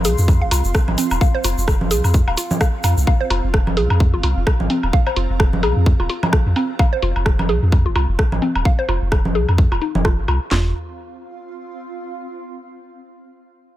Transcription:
Already playing: C4 F4 F5 C6
0.05 C2 G#4, open hi-hat, shaker
0.18 F2, shaker
0.28 kick, low woodblock, shaker
0.42 F1 F5
0.51 C2 F4, open hi-hat, low woodblock, shaker
0.64 F1, shaker
0.74 kick, cross-stick, shaker
0.88 G#1, low conga, low woodblock
0.98 C4, open hi-hat, shaker
1.10 D#1, low woodblock, shaker
1.21 F5, kick, shaker
1.35 C5
1.44 F1 F4, open hi-hat, low woodblock, shaker
1.58 F1, shaker
1.68 kick, cross-stick, low woodblock, shaker
1.81 low conga
1.91 C2 G#4, open hi-hat, shaker
2.04 F2, low woodblock, shaker
2.14 kick, shaker
2.28 D#1 F5, low woodblock
2.37 F4, open hi-hat, shaker
2.51 low conga, shaker
2.61 F5, kick, cross-stick, low woodblock, shaker
2.84 F2 F5, open hi-hat, low woodblock, shaker
2.97 C2, shaker
3.07 F5, kick, low woodblock
3.21 C5
3.30 F1 F4, open hi-hat, low woodblock
3.44 F1
3.53 A#5, kick, cross-stick
3.67 low conga, low woodblock
3.77 C2 G#4, open hi-hat
3.90 F2, low woodblock
4.00 kick
4.14 F1 F4
4.23 C2 F4, open hi-hat, low woodblock
4.37 F1
4.47 kick, cross-stick, low woodblock
4.60 G#1, low conga
4.70 C4, open hi-hat
4.83 D#1, low woodblock
4.93 F5, kick
5.07 C5, low woodblock
5.16 F1 F4, open hi-hat
5.30 F1
5.40 kick, cross-stick, low woodblock
5.53 low conga
5.63 C2 G#4, open hi-hat, low woodblock
5.76 F2
5.86 kick
6.00 D#1 F4, low woodblock
6.10 F4, open hi-hat
6.23 low conga, low woodblock
6.33 kick, cross-stick
6.46 F2
6.56 C4, open hi-hat, low woodblock
6.79 F5, kick, low woodblock
6.93 C5
7.02 F1 F4, open hi-hat
7.16 F1, low woodblock
7.26 kick, cross-stick
7.39 low conga, low woodblock
7.49 C2 G#4, open hi-hat
7.63 F2
7.72 kick, low woodblock
7.86 F1 F4
7.96 C2 F4, open hi-hat, low woodblock
8.09 F1
8.19 kick, cross-stick
8.32 G#1, low conga, low woodblock
8.42 C4, open hi-hat
8.55 D#1, low woodblock
8.65 F5, kick
8.79 C5
8.89 F1 F4, open hi-hat, low woodblock
9.02 F1
9.12 kick, cross-stick, low woodblock
9.25 low conga
9.35 C2 G#4, open hi-hat
9.49 F2, low woodblock
9.58 kick
9.72 F1 F4, low woodblock
9.82 D#4, open hi-hat
9.95 F1, low conga
10.05 F4, kick, cross-stick, low woodblock
10.18 G#1
10.28 C2 F4, open hi-hat, low woodblock
10.51 F1 C4 F4, snare, clap, floor tom
10.60 F4
10.67 F5
10.73 C6

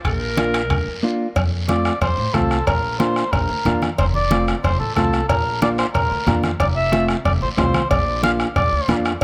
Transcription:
0.04 A#1 A#4, bombo low, bombo rim, high conga, high timbale, long guiro
0.37 A#3 D4 F4, bombo rim, high conga, high timbale, short guiro
0.54 bombo rim, high timbale, short guiro
0.70 D2, bombo low, bombo rim, high conga, high timbale, long guiro
0.87 F2
1.03 A#3 D4 F4
1.35 F2, bombo low, bombo rim, cowbell, high conga, long guiro
1.68 A3 C4 F4 D5, bombo rim, high conga, short guiro
1.85 bombo rim, short guiro
2.01 F2 C5, bombo low, bombo rim, cowbell, high conga, long guiro
2.18 A2
2.34 C2 A3 C4 F4 A4, bombo low, bombo rim, high conga, short guiro
2.51 bombo rim, short guiro
2.67 A#1 A#4, bombo low, bombo rim, cowbell, high conga, long guiro
2.99 A#3 D4 F4 C5, bombo rim, high conga, short guiro
3.16 bombo rim, short guiro
3.32 A#1 A#4, bombo low, bombo rim, cowbell, high conga, long guiro
3.49 D2
3.65 F2 A#3 D4 F4, bombo rim, high conga, low conga, short guiro
3.82 bombo rim, high conga, short guiro
3.98 F1 C5, bombo low, bombo rim, cowbell, high conga, long guiro
4.14 D5, high conga
4.31 A3 C4 F4, bombo rim, high conga, short guiro
4.48 bombo rim, short guiro
4.63 F1 C5, bombo low, bombo rim, cowbell, high conga, long guiro
4.79 A1 A4
4.95 C2 A3 C4 F4 A4, bombo low, bombo rim, high conga, short guiro
5.13 bombo rim, short guiro
5.29 A#1 A#4, bombo low, bombo rim, cowbell, high conga, long guiro
5.62 A#3 D4 F4 D5, bombo rim, high conga, short guiro
5.78 C5, bombo rim, short guiro
5.94 A#1 A#4, bombo low, bombo rim, cowbell, high conga, long guiro
6.11 D2
6.27 F2 A#3 D4 F4, bombo low, bombo rim, high conga, low conga, short guiro
6.43 bombo rim, high conga, short guiro
6.60 F1 D5, bombo low, bombo rim, cowbell, high conga, long guiro
6.76 E5
6.92 A3 C4 F4, bombo rim, high conga, short guiro
7.08 bombo rim, short guiro
7.25 F1 D5, bombo low, bombo rim, cowbell, high conga, long guiro
7.41 A1 C5
7.57 C2 A3 C4 F4 C5, bombo low, bombo rim, high conga, low timbale, short guiro
7.74 bombo rim, high conga, short guiro
7.90 A#1 D5, bombo low, bombo rim, cowbell, high conga, long guiro
8.23 A#3 D4 F4 F5, bombo rim, high conga, short guiro
8.40 bombo rim, short guiro
8.56 A#1 D5, bombo low, bombo rim, cowbell, high conga, long guiro
8.72 D2
8.88 F2 A#3 D4 F4, bombo rim, high conga, low conga, short guiro
9.05 bombo rim, short guiro

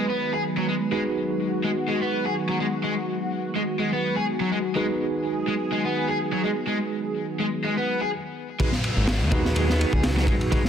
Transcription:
Already playing: D#3 F#3 G#3 B3 D#4 F#4 G#4 B4
0.09 B3
0.33 G#4
0.57 F#3
0.68 G#3
0.92 G#3 D#4 F#4 G#4 B4
1.64 G#3
1.88 G#3
2.01 B3
2.25 G#4
2.49 F#3
2.60 G#3
2.84 G#3
3.56 G#3
3.80 G#3
3.93 B3
4.17 G#4
4.41 F#3
4.52 G#3
4.75 G#3 D#4 F#4 G#4 B4
5.48 G#3
5.72 G#3
5.85 B3
6.09 G#4
6.33 F#3
6.44 G#3
6.68 G#3
7.40 G#3
7.64 G#3
7.77 B3
8.01 G#4
8.59 D#3 F#3 G#3 B3 D#4 F#4 G#4 B4, kick, ride, downlifter
8.72 snare
8.84 ride
8.97 G#1
9.08 snare, ride
9.21 D#2
9.32 G#3 D#4 F#4 G#4 B4, kick, ride
9.45 snare
9.56 G#3, ride
9.69 B3, snare
9.81 ride
9.93 C#2 G#4, kick
10.03 snare, ride
10.17 F#3, snare
10.27 G#1 G#3, kick, ride
10.41 ride
10.51 G#3 D#4 F#4 G#4 B4, kick, ride
10.65 snare

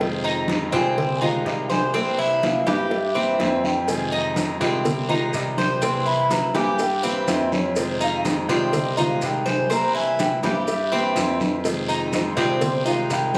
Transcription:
Already playing: F2
0.00 C3 D#3 G#3 C4 F4, cowbell, high conga, long guiro
0.24 D#4, high conga
0.48 D#3 G#3 C4 F4, cowbell, high conga, short guiro
0.72 C2 D#3 G#3 C4 F4 G#5, high conga, short guiro
0.97 muted steel-string acoustic guitar stroke, cowbell, high conga, low conga, long guiro
1.21 D#3 G#3 C4 D#4 F4 F5, high conga, low conga
1.46 C2 D#3 G#3 C4 F4, cowbell, high conga, short guiro
1.70 C5 G#5, high conga, short guiro
1.94 C3 E3 A#3 C4 E4, cowbell, high conga, long guiro
2.19 E4, high conga
2.42 E3 A#3 C4 E4 F5, cowbell, high conga, short guiro
2.67 G2 E3 A#3 C4 E4 G4 D#5, cowbell, high conga, short guiro
2.91 E5, muted steel-string acoustic guitar stroke, cowbell, high conga, long guiro
3.15 E3 A#3 C4 E4, high conga
3.39 F2 E3 A#3 C4 E4, cowbell, high conga, short guiro
3.64 G5, high conga, short guiro
3.88 C3 D#3 G#3 C4 F4 G#5, cowbell, high conga, long guiro, maracas
4.12 D#4 D#5, high conga
4.36 D#3 G#3 C4 F4, cowbell, high conga, short guiro, maracas
4.60 C2 D#3 G#3 C4 F4, high conga, short guiro, maracas
4.84 muted steel-string acoustic guitar stroke, cowbell, high conga, low conga, long guiro, maracas
5.08 D#3 G#3 C4 D#4 F4, high conga, low conga
5.33 C2 D#3 G#3 C4 F4, cowbell, high conga, short guiro, maracas
5.57 C5, high conga, short guiro, maracas
5.82 C3 E3 A#3 C4 E4 C6, cowbell, high conga, long guiro, maracas
6.06 E4 B5, high conga
6.30 E3 A#3 C4 E4 A#5, cowbell, high conga, short guiro, maracas
6.54 G2 E3 A#3 C4 E4 G4 G#5, cowbell, high conga, short guiro, maracas
6.79 G5, muted steel-string acoustic guitar stroke, cowbell, high conga, long guiro, maracas
7.03 E3 A#3 C4 E4 F5, high conga, maracas
7.27 F2 E3 A#3 C4 E4 E5, cowbell, high conga, short guiro, maracas
7.52 C#5, high conga, short guiro, maracas
7.76 C3 D#3 G#3 C4 F4 C5, cowbell, high conga, long guiro, maracas
8.01 D#4 F5, high conga, maracas
8.24 D#3 G#3 C4 F4, cowbell, high conga, short guiro, maracas
8.49 C2 D#3 G#3 C4 F4, high conga, short guiro, maracas
8.73 D#5, muted steel-string acoustic guitar stroke, cowbell, high conga, low conga, long guiro, maracas
8.97 D#3 G#3 C4 D#4 F4 F5, high conga, low conga, maracas
9.22 C2 D#3 G#3 C4 F4 G5, cowbell, high conga, short guiro, maracas
9.46 C5 G#5, high conga, short guiro, maracas
9.70 C3 E3 A#3 C4 E4 A#5, cowbell, long guiro, maracas
9.95 E4 G#5, high conga
10.18 E3 A#3 C4 E4 G5, cowbell, high conga, short guiro, maracas
10.43 G2 E3 A#3 C4 E4 G4 E5, cowbell, high conga, short guiro, maracas
10.67 muted steel-string acoustic guitar stroke, cowbell, high conga, long guiro, maracas
10.92 E3 A#3 C4 E4, high conga
11.16 F2 E3 A#3 C4 E4, cowbell, high conga, short guiro, maracas
11.40 high conga, short guiro, maracas
11.64 C3 D#3 G#3 C4 F4, cowbell, high conga, long guiro, maracas
11.89 D#4, high conga, maracas
12.13 D#3 G#3 C4 F4 C5, cowbell, high conga, short guiro, maracas
12.37 C2 D#3 G#3 C4 F4, high conga, short guiro, maracas
12.61 muted steel-string acoustic guitar stroke, cowbell, high conga, low conga, long guiro, maracas
12.85 D#3 G#3 C4 D#4 F4 F5, high conga, maracas
13.10 C2 D#3 G#3 C4 F4 G5, cowbell, high conga, short guiro, maracas
13.34 high conga

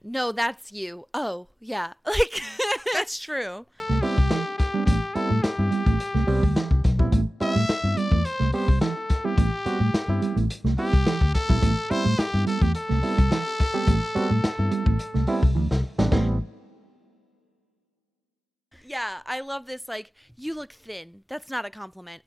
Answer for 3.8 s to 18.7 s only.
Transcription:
Already playing: A4
3.89 C2 A3, snare
4.01 G3 B3 C4 E4 G4, open hi-hat
4.17 C2 G3, kick
4.31 E3 C4 E4, snare, closed hi-hat
4.46 C4 D4
4.58 G4, muted clean electric guitar stroke, kick, snare, closed hi-hat
4.74 G3 B3 C4 D4
4.85 A1 A3 G4, kick, closed hi-hat
5.14 G3 B3 C4 E4 A4, muted clean electric guitar stroke, muted fingered electric bass stroke, closed hi-hat
5.30 A2 G3
5.43 C4 E4 G4, muted clean electric guitar stroke, muted fingered electric bass stroke, snare, closed hi-hat
5.58 G2 G3 B3 C4 E4
5.71 G3, closed hi-hat
5.86 A1 A3, kick, closed hi-hat
6.00 closed hi-hat
6.14 C2 A3, snare
6.28 C2 G3 B3 C4 G4, muted clean electric guitar stroke, open hi-hat
6.42 D2 G3, kick
6.56 E3 E4, snare, closed hi-hat
6.71 C2 C4 E4, kick
6.84 B1, muted clean electric guitar stroke, kick, snare, closed hi-hat
6.99 A#1 G3 B3 C4 E4, kick
7.12 A1 A3, kick, closed hi-hat
7.40 G3 B3 C4 E4 E5, muted clean electric guitar stroke, muted fingered electric bass stroke, closed hi-hat
7.55 A2 G3, snare
7.69 muted clean electric guitar stroke, muted fingered electric bass stroke, snare, closed hi-hat
7.84 G2 G3 B3 C4 E4
7.97 G3 D5, closed hi-hat
8.11 E2 A3, kick
8.25 C5, closed hi-hat
8.40 C2 A3, snare
8.53 G3 B3 C4 G4 C5, muted clean electric guitar stroke, open hi-hat
8.68 C2 G3, kick
8.81 E3 C4 E4 A4, snare, closed hi-hat
8.96 C4 E4
9.10 muted clean electric guitar stroke, kick, snare, closed hi-hat
9.24 G3 B3 C4 E4 G4
9.38 A1 A3, kick, closed hi-hat
9.66 G3 B3 C4 F#4, muted fingered electric bass stroke, muted clean electric guitar stroke, closed hi-hat
9.80 A2 G3
9.94 C4 E4, muted clean electric guitar stroke, muted fingered electric bass stroke, snare, closed hi-hat
10.08 G2 G3 B3 C4 E4
10.22 G3, closed hi-hat
10.36 A1 A3, closed hi-hat
10.50 closed hi-hat
10.64 C2 A3, snare
10.78 G3 B3 C4 E4 G4, muted clean electric guitar stroke, open hi-hat
10.93 C2 G3, kick, closed hi-hat
11.06 E3, snare, closed hi-hat
11.21 D2 C4 E4, kick
11.34 A4, muted clean electric guitar stroke, kick, snare, closed hi-hat
11.49 A#1 G3 B3 C4 E4, kick
11.62 A1 A3, kick, closed hi-hat
11.90 G3 B3 C4 E4 C5, muted clean electric guitar stroke, muted fingered electric bass stroke, closed hi-hat
12.05 A2 G3
12.19 C4 E4 G4, muted fingered electric bass stroke, snare, closed hi-hat
12.33 G2 G3 B3 C4 E4
12.46 G3 A4, closed hi-hat
12.61 E2 A3 G4, kick, closed hi-hat
12.75 A4, closed hi-hat
12.89 C2 A3, snare
13.03 G3 B3 C4 E4, muted clean electric guitar stroke, open hi-hat
13.17 C2 G3, kick, closed hi-hat
13.31 E3 C4 F#4, snare, closed hi-hat
13.46 C4 G4
13.59 muted clean electric guitar stroke, kick, snare, closed hi-hat
13.74 G3 B3 C4 G4
13.87 A1 A3, kick, closed hi-hat
14.15 G3 B3 C4 F#4, muted clean electric guitar stroke, muted fingered electric bass stroke, closed hi-hat
14.30 A2 G3
14.43 C4 E4, muted clean electric guitar stroke, muted fingered electric bass stroke, snare, closed hi-hat
14.58 G2 G3 B3 C4 E4
14.71 G3, closed hi-hat
14.86 A1 A3, kick
14.99 closed hi-hat
15.14 C2 A3, snare
15.27 G3 B3 C4 E4, muted clean electric guitar stroke, open hi-hat
15.42 C2 G3, kick
15.55 D2 E3 C4 G4
15.70 C2 C4 E4, snare
15.83 muted clean electric guitar stroke
15.98 A1 G3 B3 C4 D4, snare
16.11 A1 G3 A3 B3 C4 E4, kick, snare, china

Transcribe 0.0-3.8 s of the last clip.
No, that's you. Oh, yeah." Like That's true.